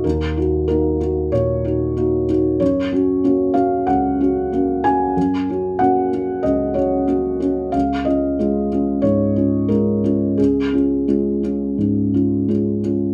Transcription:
\new Staff \with { instrumentName = "Felt piano" } { \time 4/4 \key fis \major \tempo 4 = 93 << { ais'4 ais'4 cis''4. r8 | cis''4. eis''8 fis''4. gis''8~ | gis''4 fis''4 dis''8 cis''4. | eis''8 dis''4. cis''4 ais'4 |
gis'2. r4 | } \\ { dis,8 <dis' fis'>8 <ais dis' fis'>8 <dis' fis'>8 ais,8 <dis' fis'>8 <ais dis' fis'>8 <dis' fis'>8 | fis,8 <cis' fis'>8 <ais cis' fis'>8 <cis' fis'>8 cis,8 <cis' fis'>8 <ais cis' fis'>8 <cis' fis'>8 | fis,8 <cis' fis'>8 <ais cis' fis'>8 <cis' fis'>8 cis,8 <cis' fis'>8 <ais cis' fis'>8 <cis' fis'>8 | cis,8 <cis' eis'>8 <gis cis' eis'>8 <cis' eis'>8 gis,8 <cis' eis'>8 <gis cis' eis'>8 <cis' eis'>8 |
cis,8 <cis' eis'>8 <gis cis' eis'>8 <cis' eis'>8 gis,8 <cis' eis'>8 <gis cis' eis'>8 <cis' eis'>8 | } >> }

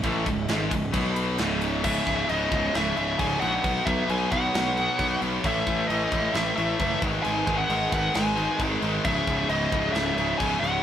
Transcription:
<<
  \new Staff \with { instrumentName = "Lead electric guitar" } { \time 4/4 \key cis \minor \tempo 4 = 133 r1 | e''4 dis''4 e''8 e''8 gis''8 fis''8~ | fis''8 e''8 gis''8 fis''2 r8 | e''4 dis''4 e''8 e''4 r8 |
gis''8. fis''8. fis''8 gis''4 r4 | e''4 dis''4 e''8 e''8 gis''8 fis''8 | }
  \new Staff \with { instrumentName = "String section" } { \time 4/4 \key cis \minor << { <cis' gis' e''>2 <b fis' b''>4 <cis' gis' e''>4 | <cis' e' gis'>1 | <b fis'>1 | <a e'>2.~ <a e'>8 <gis dis'>8~ |
<gis dis'>1 | <cis' e'>1 | } \\ { dis''2 cis''4 dis''4 | r1 | cis''1 | b'2.~ b'8 gis'8~ |
gis'1~ | gis'1 | } >> }
  \new Staff \with { instrumentName = "Distorted electric guitar" } { \clef bass \time 4/4 \key cis \minor <a, e a>8 <cis, gis,>8 <gis, dis gis>8 <cis, gis,>8 <b, fis b>4 <cis, gis, cis>4 | <cis, gis, cis>8 <cis, gis, cis>8 <cis, gis, cis>8 <cis, gis, cis>8 <cis, gis, cis>8 <cis, gis, cis>8 <cis, gis, cis>8 <cis, gis, cis>8 | <b, fis b>8 <b, fis b>8 <b, fis b>8 <b, fis b>8 <b, fis b>8 <b, fis b>8 <b, fis b>8 <b, fis b>8 | <a, e a>8 <a, e a>8 <a, e a>8 <a, e a>8 <a, e a>8 <a, e a>8 <a, e a>8 <gis, dis gis>8 |
<gis, dis gis>8 <gis, dis gis>8 <gis, dis gis>8 <gis, dis gis>8 <gis, dis gis>8 <gis, dis gis>8 <gis, dis gis>8 <gis, dis gis>8 | <cis, gis, cis>8 <cis, gis, cis>8 <cis, gis, cis>8 <cis, gis, cis>8 <cis, gis, cis>8 <cis, gis, cis>8 <cis, gis, cis>8 <cis, gis, cis>8 | }
  \new Staff \with { instrumentName = "Distorted electric guitar" } { \clef bass \time 4/4 \key cis \minor <a, e a>8 <cis, gis,>8 <gis, dis gis>8 <cis, gis,>8 <b, fis b>4 <cis, gis, cis>4 | <cis, gis, cis>8 <cis, gis, cis>8 <cis, gis, cis>8 <cis, gis, cis>8 <cis, gis, cis>8 <cis, gis, cis>8 <cis, gis, cis>8 <cis, gis, cis>8 | <b, fis b>8 <b, fis b>8 <b, fis b>8 <b, fis b>8 <b, fis b>8 <b, fis b>8 <b, fis b>8 <b, fis b>8 | <a, e a>8 <a, e a>8 <a, e a>8 <a, e a>8 <a, e a>8 <a, e a>8 <a, e a>8 <gis, dis gis>8 |
<gis, dis gis>8 <gis, dis gis>8 <gis, dis gis>8 <gis, dis gis>8 <gis, dis gis>8 <gis, dis gis>8 <gis, dis gis>8 <gis, dis gis>8 | <cis, gis, cis>8 <cis, gis, cis>8 <cis, gis, cis>8 <cis, gis, cis>8 <cis, gis, cis>8 <cis, gis, cis>8 <cis, gis, cis>8 <cis, gis, cis>8 | }
  \new Staff \with { instrumentName = "Picked electric bass" } { \clef bass \time 4/4 \key cis \minor a,,8 cis,,8 gis,,8 cis,,8 b,,4 cis,,4 | cis,,8 cis,,8 cis,,8 cis,,8 cis,,8 cis,,8 cis,,8 ais,,8 | b,,8 b,,8 b,,8 b,,8 b,,4 b,,8 b,,8 | a,,8 a,,8 a,,8 a,,8 a,,8 a,,8 fis,,8 gis,,8 |
gis,,8 gis,,8 gis,,8 gis,,8 gis,,4 gis,,8 gis,,8 | cis,,8 cis,,8 cis,,8 cis,,8 cis,,8 cis,,8 cis,,8 cis,,8 | }
  \new DrumStaff \with { instrumentName = "Drums" } \drummode { \time 4/4 <bd cymr>8 <bd cymr>8 <cymr sn>8 <bd cymr>8 <bd cymr>8 cymr8 <cymr sn>8 cymr8 | <cymc bd>8 <cymc bd>8 cymc8 <cymc bd>8 <cymc sn>8 cymc8 <cymc bd>8 cymc8 | <cymc bd>8 <cymc bd>8 cymc8 <cymc bd>8 <cymc sn>8 cymc8 <cymc bd>8 cymc8 | <cymc bd>8 <cymc bd>8 cymc8 <cymc bd>8 <cymc sn>8 cymc8 <cymc bd>8 <cymc bd>8 |
cymc8 <cymc bd>8 cymc8 <cymc bd>8 <cymc sn>8 cymc8 <cymc bd>8 cymc8 | <cymc bd>8 <cymc bd>8 cymc8 <cymc bd>8 <cymc sn>8 cymc8 <cymc bd>8 cymc8 | }
>>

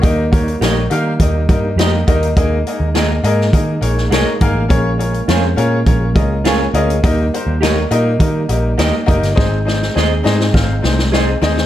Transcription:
<<
  \new Staff \with { instrumentName = "Clean electric guitar" } { \time 4/4 \key ees \mixolydian \tempo 4 = 103 r4 <g' bes' ees''>16 r4. r16 <g' bes' ees''>16 r8. | r4 <aes' bes' ees''>16 r4. r16 <aes' bes' ees''>16 r8. | r4 <f' aes' des''>16 r4. r16 <f' aes' des''>16 r8. | r4 <g' bes' ees''>16 r4. r16 <g' bes' ees''>16 r8. |
r4 <aes' c'' ees''>16 r4. r16 <aes' c'' ees''>16 r8. | }
  \new Staff \with { instrumentName = "Upright piano" } { \time 4/4 \key ees \mixolydian <bes ees' g' bes' ees''>8 <bes ees' g' bes' des''>8 <bes ees' g' bes' des''>8 <bes ees' g' bes' f''>8 <bes ees' g' bes' ees''>8 <bes ees' g' bes' ees''>8 <bes ees' g' bes' ees''>8 <bes ees' g' bes' ees''>8 | <bes ees' aes' bes' ees''>8 <bes ees' aes' bes' ees''>8 <bes ees' aes' bes' ees''>8 <bes ees' aes' bes' ees''>8 <bes ees' aes' bes' ees''>8 <bes ees' aes' bes' des''>8 <bes ees' aes' bes' des''>8 <bes ees' aes' bes' f''>8 | <des' f' aes' bes' des''>8 <des' f' aes' bes' des''>8 <des' f' aes' bes' c''>8 <des' f' aes' bes' des''>8 <des' f' aes' bes' des''>8 <des' f' aes' bes' ees'' bes''>8 <des' f' aes' bes' des'' aes''>8 <des' f' aes' bes' ees'' f''>8 | <bes ees' g' bes' ees''>8 <bes ees' g' bes' c''>8 <bes ees' g' bes' des''>8 <bes ees' g' bes' ees''>8 <bes ees' g' bes' ees''>8 <bes ees' g' bes' ees''>8 <bes ees' g' bes' ees''>8 <bes ees' g' bes' ees''>8 |
<c' ees' aes' c'' ees''>8 <c' ees' aes' c'' ees''>8 <c' ees' aes' c'' ees''>8 <c' ees' aes' c'' ees''>8 <c' ees' aes' c'' f''>8 <c' ees' aes' c'' ees''>8 <c' ees' aes' c'' ees''>8 <c' ees' aes' c'' ees''>8 | }
  \new Staff \with { instrumentName = "Tonewheel organ" } { \time 4/4 \key ees \mixolydian ees'1~ | ees'1 | des'1 | ees'1~ |
ees'1 | }
  \new Staff \with { instrumentName = "Tonewheel organ" } { \clef bass \time 4/4 \key ees \mixolydian << { bes1 | bes1~ | bes1~ | bes1 |
c'1 | } \\ { g1 | aes1~ | aes1 | g1 |
aes1 | } >> }
  \new Staff \with { instrumentName = "Picked electric bass" } { \clef bass \time 4/4 \key ees \mixolydian ees,4 bes,,8 ees8 ees,8 g,8 f,8 ees,8 | ees,8 r16 ees,8. aes,8 ees8 bes,,8 c,16 r16 aes,,16 a,,16 | bes,,4 f,8 bes,8 bes,,8 des,4 d,8 | ees,8 r16 ees,8. bes,8 ees8 bes,,8 ees,16 r16 ges,,16 g,,16 |
aes,,4 ees,8 aes,8 aes,,8 c,4 ees,8 | }
  \new DrumStaff \with { instrumentName = "Drums" } \drummode { \time 4/4 <hh bd>8 <hh bd>16 hh16 <hh sn>8 hh8 <hh bd>8 <hh bd>8 <hh sn>8 <hh bd>16 hh16 | <hh bd>8 hh8 <hh sn>8 hh16 sn16 <hh bd>8 hh16 sn16 <hh sn>8 <hh bd>8 | <hh bd>8 hh16 hh16 <hh sn>8 hh8 <hh bd>8 <hh bd>8 <hh sn>8 hh16 hh16 | <hh bd>8 hh8 <hh sn>8 hh8 <hh bd>8 hh8 <hh sn>8 <hh bd>16 <hh sn>16 |
<bd sn>8 sn16 sn16 sn8 sn16 sn16 <bd sn>8 sn16 sn16 sn8 sn16 sn16 | }
>>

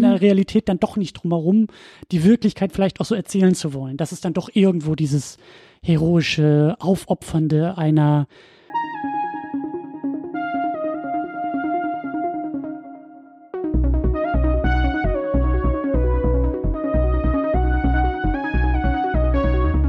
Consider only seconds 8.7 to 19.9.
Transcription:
<<
  \new Staff \with { instrumentName = "Soft synth lead" } { \time 4/4 \key b \lydian \tempo 4 = 150 ais''8 gis''2 r4. | eis''4 dis''8 eis''2~ eis''8~ | eis''2. r4 | r4. dis''16 eis''16 dis''8. fis''4 dis''16 |
cis''2 b'4. r8 | dis''2 fis''2 | gis''4 fis''4 dis''8 cis''4 r8 | }
  \new Staff \with { instrumentName = "Synth pluck" } { \time 4/4 \key b \lydian eis'16 dis'16 dis'16 cis'16 dis'16 eis'16 dis'16 dis'16 cis'16 dis'16 eis'16 dis'16 dis'16 cis'16 dis'16 eis'16 | dis'16 dis'16 cis'16 dis'16 eis'16 dis'16 dis'16 cis'16 dis'16 eis'16 dis'16 dis'16 cis'16 dis'16 eis'16 dis'16 | dis'16 cis'16 dis'16 eis'16 dis'16 dis'16 cis'16 dis'16 r2 | fis'16 dis'16 dis'16 cis'16 dis'16 fis'16 dis'16 dis'16 cis'16 dis'16 fis'16 dis'16 dis'16 cis'16 dis'16 fis'16 |
dis'16 dis'16 cis'16 dis'16 fis'16 dis'16 dis'16 cis'16 dis'16 fis'16 dis'16 dis'16 cis'16 dis'16 fis'16 dis'16 | dis'16 cis'16 dis'16 fis'16 dis'16 dis'16 cis'16 dis'16 fis'16 dis'16 dis'16 cis'16 dis'16 fis'16 dis'16 dis'16 | cis'16 dis'16 fis'16 dis'16 dis'16 cis'16 dis'16 fis'16 dis'16 dis'16 cis'16 dis'16 fis'16 dis'16 dis'16 cis'16 | }
  \new Staff \with { instrumentName = "FM bass" } { \clef bass \time 4/4 \key b \lydian r1 | r1 | r1 | r8 b,,8 r16 b,,16 r8 b,,8 r16 b,,8 r8 fis,,16 |
r8 b,,8 r16 b,,16 r8 b,,8 r16 b,,8 r8 fis,,16 | r8 b,,8 r16 b,,16 r8 b,,8 r16 b,,8 r8 fis,,16 | r8 b,,8 r16 b,,16 r8 b,,8 r16 b,,8 dis,16 cis,8 | }
>>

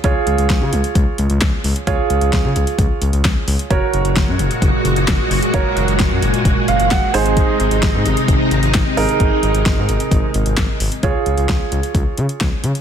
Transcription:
<<
  \new Staff \with { instrumentName = "Grand piano" } { \time 4/4 \key des \major \tempo 4 = 131 << { r1 | r1 | r1 | r2 r8 f''8 ges''8 aes''8 |
r1 | r1 | r1 | } \\ { <f' aes' des''>1 | <f' aes' des''>1 | <ges' bes' des''>1 | <ges' bes' des''>2.~ <ges' bes' des''>8 <ees' aes' c''>8~ |
<ees' aes' c''>2.~ <ees' aes' c''>8 <ees' aes' bes'>8~ | <ees' aes' bes'>2.~ <ees' aes' bes'>8 r8 | <f' aes' des''>1 | } >> }
  \new Staff \with { instrumentName = "String machine" } { \clef bass \time 4/4 \key des \major << { r1 | r1 | <bes, ges'>1~ | <bes, ges'>2.~ <bes, ges'>8 <c ees'>8~ |
<c ees'>1~ | <c ees'>1 | r1 | } \\ { r1 | r1 | aes1~ | aes1~ |
aes1~ | aes1 | r1 | } >> }
  \new Staff \with { instrumentName = "Analog synth bass" } { \clef bass \time 4/4 \key des \major des,16 r16 des,16 des,16 des,16 des16 des,16 r16 des,16 r16 des,16 des,16 des,16 r16 des,16 r16 | des,16 r16 des,16 des,16 des,16 des16 des,16 r16 des,16 r16 des,16 des,16 des,16 r16 des,16 r16 | ges,,16 r16 ges,,16 ges,,16 ges,,16 ges,16 ges,,16 r16 ges,,16 r16 ges,,16 ges,,16 ges,,16 r16 ges,,16 r16 | ges,,16 r16 ges,,16 ges,,16 ges,,16 ges,16 ges,,16 r16 ges,,16 r16 ges,,16 ges,,16 ges,,16 r16 aes,,8~ |
aes,,16 r16 aes,,16 aes,,16 aes,,16 aes,16 aes,,16 r16 aes,,16 r16 aes,,16 aes,,16 aes,,16 r16 aes,,16 r16 | aes,,16 r16 aes,,16 aes,,16 aes,,16 aes,16 aes,,16 r16 aes,,16 r16 aes,,16 aes,,16 aes,,16 r16 aes,,16 r16 | des,16 r16 des,16 des,16 des,16 r16 des,16 r16 des,16 r16 des16 r16 des,16 r16 des16 r16 | }
  \new DrumStaff \with { instrumentName = "Drums" } \drummode { \time 4/4 <hh bd>8 hh16 hh16 <hh bd sn>8 hh16 hh16 <hh bd>8 hh16 hh16 <hc hh bd sn>8 hho16 hh16 | <hh bd>8 hh16 hh16 <hh bd sn>8 hh16 hh16 <hh bd>8 hh16 hh16 <hc hh bd sn>8 hho16 hh16 | <hh bd>8 hh16 hh16 <hh bd sn>8 hh16 hh16 <hh bd>8 hh16 hh16 <hc hh bd sn>8 hho16 hh16 | <hh bd>8 hh16 hh16 <hh bd sn>8 hh16 hh16 <hh bd>8 hh16 hh16 <hc hh bd sn>8 hho16 hh16 |
<hh bd>8 hh16 hh16 <hh bd sn>8 hh16 hh16 <hh bd>8 hh16 hh16 <hc hh bd sn>8 hho16 hh16 | <hh bd>8 hh16 hh16 <hh bd sn>8 hh16 hh16 <hh bd>8 hh16 hh16 <hc hh bd sn>8 hho16 hh16 | <hh bd>8 hh16 hh16 <hh bd sn>8 hh16 hh16 <hh bd>8 hh16 hh16 <hh bd sn>8 hh16 hh16 | }
>>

